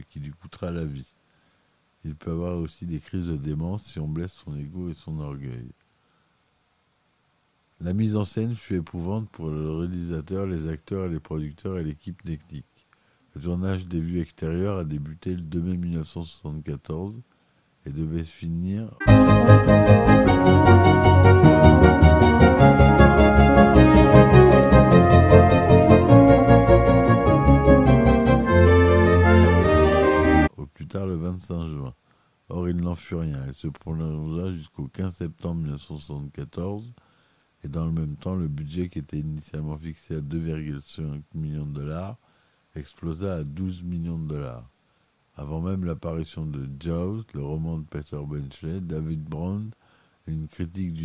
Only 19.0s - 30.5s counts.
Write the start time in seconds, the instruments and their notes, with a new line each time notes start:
19.07 double bass section G#1, cello section G#2, french horn section C4, clarinet G#4, violin section C5 D#5, viola section C5, oboe D#5, flute G#5
19.28 double bass section G#1, cello section G#2, violin section C5 D#5, viola section C5
19.39 french horn section A#3
19.47 double bass section G#1, cello section G#2, trombone section D#3 C4, french horn section C4, trumpet G#4, violin section C5 D#5, viola section C5
19.67 double bass section G#1, cello section G#2, french horn section D#4, clarinet G#4, viola section C5, violin section C5 D#5, oboe D#5, flute G#5
19.86 double bass section G#1, cello section G#2, french horn section A#3, viola section C5, violin section C5 D#5
20.06 double bass section G#1, cello section G#2, trombone section D#3 C4, french horn section C4, trumpet G#4, viola section C5, violin section C5 D#5
20.25 double bass section F#1, cello section F#2, french horn section C#4, clarinet F#4, viola section F#4, violin section A#4 F#5, oboe F#5, flute A#5
20.45 double bass section F#1, cello section F#2, viola section F#4, violin section A#4 F#5
20.56 french horn section D#4
20.65 double bass section F#1, cello section F#2, trombone section F#3 A#3, french horn section F4, viola section F#4, trumpet A#4, violin section A#4 F#5
20.84 double bass section F#1, cello section F#2, french horn section D#4, viola section F#4, violin section A#4 F#5
21.03 double bass section F#1, cello section F#2, viola section F#4, violin section A#4 F#5
21.14 french horn section C#4
21.23 double bass section F#1, cello section F#2, trombone section F#3 A#3, french horn section F#4, viola section F#4, trumpet A#4, violin section A#4 F#5
21.43 cello section D#2, double bass section D#2, timpani D#3, french horn section D#4, viola section F#4, clarinet F#4, violin section A#4 F#5, oboe F#5, flute A#5
21.63 cello section D#2, double bass section D#2, viola section F#4, violin section A#4 F#5
21.71 french horn section C4
21.80 cello section D#2, double bass section D#2, trombone section F#3 A#3, french horn section C#4, viola section F#4, trumpet A#4, violin section A#4 F#5
22.00 cello section D#2, double bass section D#2, french horn section D#4, viola section F#4, clarinet F#4, violin section A#4 F#5, oboe F#5, flute A#5
22.21 double bass section D#2, cello section D#2, french horn section A#3, viola section F#4, violin section A#4 F#5
22.39 double bass section D#2, cello section D#2, trombone section F#3 A#3, french horn section C4, viola section F#4, violin section A#4 F#5, trumpet A#4
22.57 double bass section C#2, cello section C#2, french horn section C#4, clarinet G#4, viola section G#4, violin section C#5 F5, oboe F5, flute G#5
22.78 double bass section C#2, cello section C#2, viola section G#4, violin section C#5 F5
22.87 french horn section D#4
22.97 cello section C#2, double bass section C#2, trombone section F3 G#3, french horn section F4, viola section G#4, violin section C#5 F5, trumpet C#5
23.16 cello section C#2, double bass section C#2, french horn section D#4, viola section G#4, violin section C#5 F5
23.36 cello section C#2, double bass section C#2, viola section G#4, violin section C#5 F5
23.47 french horn section C#4
23.55 cello section C#2, double bass section C#2, trombone section F3 G#3, french horn section F4, viola section G#4, violin section C#5 F5, trumpet C#5
23.74 cello section C2, double bass section C2, french horn section D#4, viola section G#4, clarinet G#4, violin section C5 D#5, oboe D#5, flute G#5
23.94 double bass section C2, cello section C2, viola section G#4, violin section C5 D#5
24.04 french horn section C#4
24.12 cello section C2, double bass section C2, trombone section D#3 G#3, french horn section D#4, viola section G#4, violin section C5 D#5, trumpet C5
24.30 cello section C2, double bass section C2, french horn section F#4, viola section G#4, violin section C5 D#5
24.49 cello section C2, double bass section C2, french horn section C#4, viola section G#4, violin section C5 D#5
24.71 cello section C2, double bass section C2, trombone section D#3 G#3, french horn section D#4, viola section G#4, trumpet C5, violin section C5 D#5
24.91 double bass section F1, cello section F2, french horn section F4, viola section A4, clarinet A4, violin section C5 D#5, flute F5
25.10 double bass section F1, cello section F2, viola section A4, violin section C5 D#5
25.20 french horn section D#4
25.30 double bass section F1, cello section F2, trombone section D#3 A3, french horn section F4, viola section A4, violin section C5 D#5, trumpet C5
25.49 double bass section F1, cello section F2, french horn section A4, viola section A4, violin section C5 D#5
25.68 double bass section F1, cello section F2, french horn section D#4, viola section A4, violin section C5 D#5
25.87 double bass section F1, cello section F2, trombone section D#3 A3, french horn section F4, viola section A4, violin section C5 D#5, trumpet C5
26.08 double bass section A#1, cello section A#2, french horn section C#4, clarinet A#4, viola section A#4, oboe C#5, violin section C#5
26.28 double bass section A#1, cello section A#2, viola section A#4, violin section C#5
26.36 french horn section C4
26.47 double bass section A#1, cello section A#2, trombone section F3 A#3, french horn section C#4, viola section A#4, violin section C#5, trumpet C#5
26.67 double bass section A#1, cello section A#2, french horn section F4, viola section A#4, violin section C#5
26.86 double bass section A#1, cello section A#2, french horn section C4, viola section A#4, violin section C#5
27.05 double bass section A#1, cello section A#2, trombone section F3 A#3, french horn section C#4, viola section A#4, trumpet C#5, violin section C#5
27.26 double bass section C#2, cello section C#3, french horn section D#4, viola section G#4, clarinet G#4, violin section C#5, flute G#5
27.46 double bass section C#2, cello section C#3, french horn section C#4, viola section G#4, violin section C#5
27.65 double bass section C#2, cello section C#3, trombone section D#3 G#3, french horn section C4, viola section G#4, violin section C#5, trumpet C#5
27.85 double bass section C2, cello section C3, french horn section A#3, clarinet G4, oboe C5, viola section C5, violin section E5 G5, flute E5
28.05 double bass section C2, cello section C3, viola section C5, violin section E5 G5
28.26 double bass section C2, cello section C3, trombone section E3 G3, viola section C5, trumpet C5, violin section E5 G5
28.46 double bass section F2, viola section A3 F4, cello section A4, oboe C5, violin section C5
28.66 viola section C4 A4, violin section A4 D5, oboe D5
28.86 viola section A3 F4, violin section C5 D5, oboe D5
29.05 double bass section F2, viola section C4 A4, violin section A4 D#5, oboe D#5
29.25 viola section A3 F4, violin section C5 F5, oboe F5
29.45 viola section C4 A4, violin section A4 D5, oboe D5
29.64 double bass section D#2, viola section D#4 G4, violin section D#4 D#5, cello section G4, oboe D#5
29.84 viola section C4 D#4, violin section G4 D5, oboe D5
30.02 viola section D#4 G4, violin section D#4 C5, oboe C5
30.22 double bass section D#2, viola section C4 D#4, cello section D#4, oboe G4, violin section G4
30.42 cello section D4, viola section D#4 G4, violin section D#4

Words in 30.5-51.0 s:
au plus tard le 25 juin. Or, il n'en fut rien. Elle se prolongea jusqu'au 15 septembre 1974 et dans le même temps, le budget qui était initialement fixé à 2,5 millions de dollars explosa à 12 millions de dollars. Avant même l'apparition de Jaws, le roman de Peter Benchley, David Brown une critique du